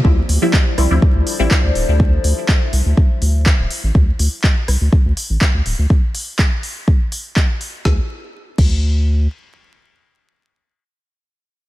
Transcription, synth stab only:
X:1
M:4/4
L:1/16
Q:"Swing 16ths" 1/4=123
K:Dm
V:1 name="Synth stab"
[F,G,CE]3 [F,G,CE] z2 [F,G,CE] [F,G,CE]4 [F,G,CE] z4 | z16 | z16 | z16 |
z16 | z16 |]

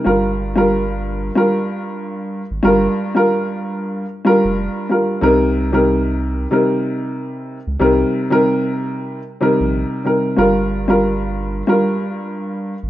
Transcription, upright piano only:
X:1
M:4/4
L:1/16
Q:"Swing 16ths" 1/4=93
K:Gm
V:1 name="Upright piano"
[G,,G,FB]3 [G,,G,FB]4- [G,,G,FB] [G,,G,FB]6 z2 | [G,,G,FB]3 [G,,G,FB]6 z [G,,G,FB]4 [G,,G,FB]2 | [C,G,EB]3 [C,G,EB]4- [C,G,EB] [C,G,EB]6 z2 | [C,G,EB]3 [C,G,EB]6 z [C,G,EB]4 [C,G,EB]2 |
[G,,G,FB]3 [G,,G,FB]4- [G,,G,FB] [G,,G,FB]6 z2 |]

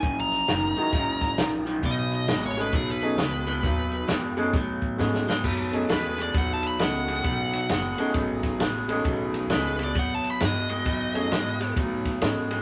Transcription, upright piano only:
X:1
M:4/4
L:1/8
Q:"Swing" 1/4=133
K:Bmix
V:1 name="Upright piano"
z3 [G,^A,DEF]3 z2 | z3 [A,B,CDG] z [A,B,CDG] z2 | z3 [A,B,CDG] z2 [A,B,CDG] z | z [A,B,CDG]3 z2 [A,B,CDG]2- |
[A,B,CDG] z2 [A,B,CDG]3 z [A,B,CDG]- | [A,B,CDG]2 [A,B,CDG] z4 z | z [A,B,CDG] z4 [B,CDGA]2 |]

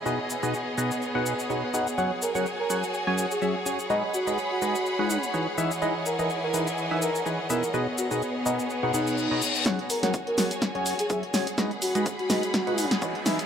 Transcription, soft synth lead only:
X:1
M:4/4
L:1/16
Q:"Swing 16ths" 1/4=125
K:G#m
V:1 name="Soft synth lead"
z16 | z2 A A z A z4 z G G z3 | z2 F z2 F6 z4 z | z2 A A z A z4 A z3 A z |
z2 F F z6 D3 z3 | z2 A A z A z4 z G G z3 | z2 F z2 F6 z4 z |]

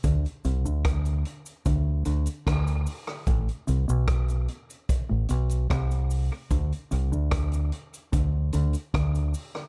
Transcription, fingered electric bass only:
X:1
M:4/4
L:1/16
Q:1/4=74
K:Am
V:1 name="Fingered electric bass" clef=bass
D,, z C,, D,,3 z2 D,,2 D,, z D,,2 z2 | A,,, z C,, B,,,3 z3 A,,, B,,,2 C,,3 z | D,, z C,, D,,3 z2 D,,2 D,, z D,,2 z2 |]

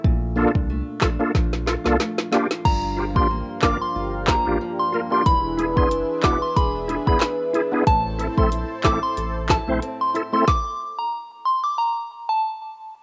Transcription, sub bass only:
X:1
M:4/4
L:1/16
Q:"Swing 16ths" 1/4=92
K:Gdor
V:1 name="Sub bass" clef=bass
B,,,3 C,,2 z B,,, z B,,,3 C,, z4 | G,,,3 A,,,2 z G,,, z G,,,3 A,,, z4 | E,,,3 ^F,,,2 z E,,, z E,,,3 F,,, z4 | A,,,3 B,,,2 z A,,, z A,,,3 B,,, z4 |
z16 |]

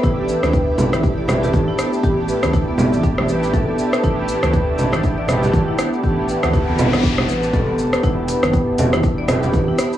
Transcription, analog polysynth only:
X:1
M:4/4
L:1/8
Q:"Swing 16ths" 1/4=120
K:Ador
V:1 name="Analog polysynth"
[A,DEG]4- [A,DEG] [A,DEG]3 | [A,DEG]4- [A,DEG] [A,DEG]3 | [A,DEG]4- [A,DEG] [A,DEG]3 | [A,DEG]4- [A,DEG] z3 |
[B,DEG]4- [B,DEG] [B,DEG]3 |]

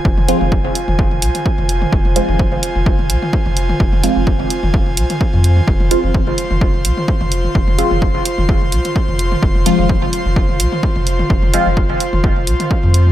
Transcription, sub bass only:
X:1
M:4/4
L:1/16
Q:"Swing 16ths" 1/4=128
K:Fm
V:1 name="Sub bass" clef=bass
F,,,2 z F,,,2 z2 F,,,3 C,, z2 F,,,2 z | F,,,2 z F,,,2 z2 F,,,3 C,, z2 F,,,2 z | F,,,2 z F,,,2 z2 F,,,3 C,, z2 F,,2 z | F,,,2 z F,,,2 z2 F,,,3 C,, z2 F,,,2 z |
F,,,2 z F,,,2 z2 F,,,3 C,, z2 F,,,2 z | F,,,2 z F,,,2 z2 F,,,3 C,, z2 F,,,2 z | F,,,2 z F,,,2 z2 F,,,3 C,, z2 F,,2 z |]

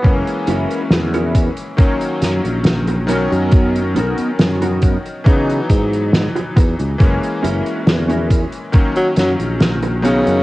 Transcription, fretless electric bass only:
X:1
M:4/4
L:1/16
Q:1/4=69
K:D#phr
V:1 name="Fretless electric bass" clef=bass
F,,, z F,,, z E,,3 z3 F,, A,,,3 B,,, F,,- | F,,2 B,,, z F,,3 z C, z G,,3 z E,, C,, | F,,, z F,,, z E,,3 z3 F,, A,,,3 B,,, F,, |]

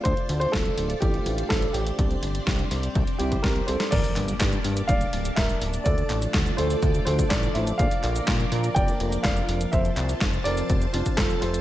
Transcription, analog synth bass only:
X:1
M:4/4
L:1/8
Q:1/4=124
K:Gdor
V:1 name="Analog synth bass" clef=bass
D,, D,, D,,, D,,, A,,, A,,, A,,, A,,, | C,, G,,, C,, C,, C,, C,, C,, C,, | G,,, G,,, G,, G,, D,,, D,,, D,,, D,,, | D,, A,,, D,, D,, D,, D,, A,,, A,,, |
B,,, B,,, B,, B,, F,,, F,,, F,,, F,,, | F,,, C,, F,,, F,,, F,,, F,,, F,,, F,,, |]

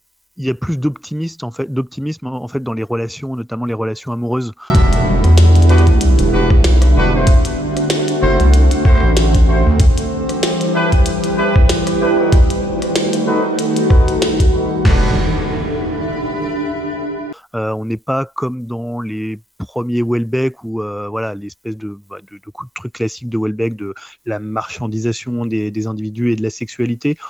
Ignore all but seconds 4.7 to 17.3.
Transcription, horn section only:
X:1
M:4/4
L:1/16
Q:"Swing 16ths" 1/4=95
K:Em
V:1 name="Horn section"
[DFGe]2 z4 [DFGB] z3 [DFGB] z3 [DFGB] [EFAc] | z6 [EFAc] z3 [EFAc] z3 [EFAc] z | z6 [DEGB] z3 [DEGB] z3 [DEGB] [^DFAB] | z6 [^DFAB] z3 [DFAB] z3 [DFAB] z |
[DFGB]2 z12 z2 |]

